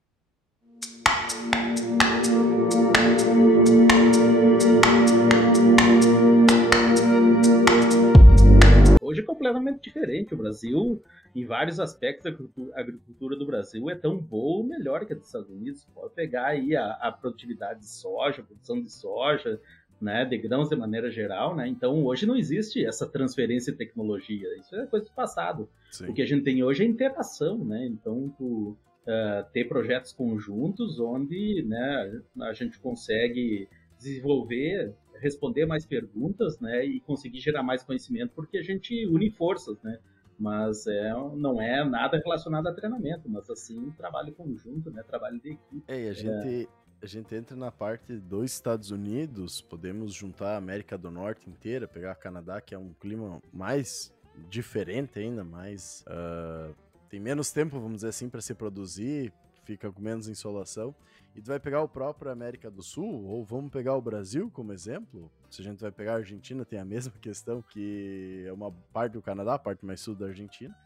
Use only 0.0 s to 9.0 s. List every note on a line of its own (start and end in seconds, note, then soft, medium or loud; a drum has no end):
0.58 8.11 A#3 medium
0.58 8.17 A#3 medium
0.58 8.11 F4 medium
0.58 8.11 G4 medium
0.58 4.33 A4 medium
0.58 8.11 D5 medium
0.82 shaker medium
1.06 finger snap medium
1.29 shaker medium
1.53 finger snap medium
1.77 shaker soft
2.00 finger snap medium
2.24 shaker medium
2.71 shaker medium
2.95 finger snap loud
3.19 shaker medium
3.66 shaker medium
3.90 finger snap loud
4.13 shaker medium
4.36 8.11 A#4 medium
4.60 shaker medium
4.83 finger snap loud
5.07 shaker medium
5.31 finger snap medium
5.55 shaker medium
5.78 finger snap loud
6.02 shaker medium
6.49 finger snap medium
6.49 shaker medium
6.72 finger snap loud
6.96 shaker medium
7.44 shaker soft
7.67 finger snap medium
7.82 shaker soft
7.91 shaker medium
8.15 8.97 G1 medium
8.15 8.97 A#3 medium
8.15 8.97 F4 medium
8.15 8.97 G4 medium
8.15 8.97 A4 medium
8.15 8.97 D5 medium
8.15 kick loud
8.38 shaker medium
8.62 finger snap loud
8.85 shaker medium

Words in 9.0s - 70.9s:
Hoje é completamente diferente. O Brasil, em vários aspectos, a agricultura do Brasil é tão boa ou melhor que a dos Estados Unidos. Pode pegar aí a, a produtividade de soja, a produção de soja, né, de grãos de maneira geral, né? Então hoje não existe essa transferência de tecnologia, isso é coisa do passado. Sim. O que a gente tem hoje é interação, né? Então tu, uh, ter projetos conjuntos onde, né, a gente consegue desenvolver, responder mais perguntas, né, e conseguir gerar mais conhecimento, porque a gente une forças, né? mas é, não é nada relacionado a treinamento, mas assim, trabalho conjunto, né, trabalho de equipe. É, e a gente, é a gente entra na parte dos Estados Unidos, podemos juntar a América do Norte inteira, pegar Canadá, que é um clima mais diferente ainda, mais. Uh, tem menos tempo, vamos dizer assim, para se produzir, fica com menos insolação. E tu vai pegar o próprio América do Sul, ou vamos pegar o Brasil como exemplo. Se a gente vai pegar a Argentina, tem a mesma questão, que é uma parte do Canadá, a parte mais sul da Argentina.